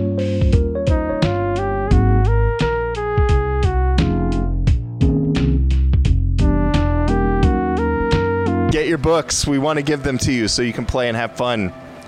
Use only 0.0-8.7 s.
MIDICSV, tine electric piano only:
0, 0, Header, 1, 2, 480
1, 0, Start_track
1, 0, Tempo, 689655
1, 1331, Time_signature, 4, 2, 24, 8
1, 6065, End_track
2, 0, Start_track
2, 0, Title_t, "Tine electric piano"
2, 0, Program_c, 0, 4
2, 0, Note_on_c, 0, 55, 51
2, 0, Note_on_c, 0, 58, 45
2, 0, Note_on_c, 0, 61, 50
2, 0, Note_on_c, 0, 65, 61
2, 0, Note_on_c, 0, 73, 90
2, 124, Note_on_c, 0, 72, 84
2, 136, Note_off_c, 0, 73, 0
2, 351, Note_off_c, 0, 72, 0
2, 368, Note_on_c, 0, 70, 89
2, 524, Note_on_c, 0, 73, 95
2, 531, Note_off_c, 0, 70, 0
2, 606, Note_on_c, 0, 72, 80
2, 612, Note_off_c, 0, 73, 0
2, 762, Note_on_c, 0, 73, 89
2, 769, Note_off_c, 0, 72, 0
2, 1300, Note_off_c, 0, 73, 0
2, 1301, Note_off_c, 0, 55, 0
2, 1303, Note_off_c, 0, 58, 0
2, 1304, Note_off_c, 0, 61, 0
2, 1306, Note_off_c, 0, 65, 0
2, 1325, Note_on_c, 0, 54, 59
2, 1330, Note_on_c, 0, 58, 50
2, 1332, Note_on_c, 0, 60, 56
2, 1335, Note_on_c, 0, 63, 52
2, 1339, Note_on_c, 0, 68, 63
2, 1517, Note_off_c, 0, 54, 0
2, 1520, Note_off_c, 0, 58, 0
2, 1521, Note_off_c, 0, 60, 0
2, 1523, Note_off_c, 0, 63, 0
2, 1525, Note_off_c, 0, 68, 0
2, 2766, Note_on_c, 0, 53, 60
2, 2770, Note_on_c, 0, 57, 54
2, 2773, Note_on_c, 0, 61, 59
2, 2776, Note_on_c, 0, 63, 57
2, 2780, Note_on_c, 0, 68, 66
2, 3071, Note_off_c, 0, 53, 0
2, 3073, Note_off_c, 0, 57, 0
2, 3074, Note_off_c, 0, 61, 0
2, 3076, Note_off_c, 0, 63, 0
2, 3078, Note_off_c, 0, 68, 0
2, 3484, Note_on_c, 0, 51, 93
2, 3488, Note_on_c, 0, 58, 72
2, 3492, Note_on_c, 0, 60, 78
2, 3494, Note_on_c, 0, 61, 79
2, 3499, Note_on_c, 0, 68, 90
2, 3852, Note_off_c, 0, 51, 0
2, 3855, Note_off_c, 0, 58, 0
2, 3856, Note_off_c, 0, 60, 0
2, 3858, Note_off_c, 0, 61, 0
2, 3860, Note_off_c, 0, 68, 0
2, 4445, Note_on_c, 0, 52, 59
2, 4450, Note_on_c, 0, 55, 53
2, 4452, Note_on_c, 0, 59, 57
2, 4456, Note_on_c, 0, 62, 55
2, 4459, Note_on_c, 0, 67, 65
2, 4638, Note_off_c, 0, 52, 0
2, 4640, Note_off_c, 0, 55, 0
2, 4641, Note_off_c, 0, 59, 0
2, 4643, Note_off_c, 0, 62, 0
2, 4645, Note_off_c, 0, 67, 0
2, 4926, Note_on_c, 0, 55, 63
2, 4930, Note_on_c, 0, 58, 55
2, 4935, Note_on_c, 0, 61, 62
2, 4938, Note_on_c, 0, 63, 57
2, 4942, Note_on_c, 0, 70, 72
2, 5160, Note_off_c, 0, 58, 0
2, 5162, Note_off_c, 0, 61, 0
2, 5164, Note_on_c, 0, 54, 57
2, 5166, Note_off_c, 0, 63, 0
2, 5169, Note_on_c, 0, 58, 47
2, 5170, Note_off_c, 0, 70, 0
2, 5171, Note_on_c, 0, 61, 54
2, 5175, Note_on_c, 0, 63, 52
2, 5179, Note_on_c, 0, 70, 64
2, 5231, Note_off_c, 0, 55, 0
2, 5854, Note_off_c, 0, 54, 0
2, 5856, Note_off_c, 0, 58, 0
2, 5857, Note_off_c, 0, 61, 0
2, 5859, Note_off_c, 0, 63, 0
2, 5861, Note_off_c, 0, 70, 0
2, 5884, Note_on_c, 0, 54, 74
2, 5888, Note_on_c, 0, 58, 67
2, 5892, Note_on_c, 0, 61, 69
2, 5895, Note_on_c, 0, 63, 67
2, 5898, Note_on_c, 0, 70, 83
2, 6065, Note_off_c, 0, 54, 0
2, 6065, Note_off_c, 0, 58, 0
2, 6065, Note_off_c, 0, 61, 0
2, 6065, Note_off_c, 0, 63, 0
2, 6065, Note_off_c, 0, 70, 0
2, 6065, End_track
0, 0, End_of_file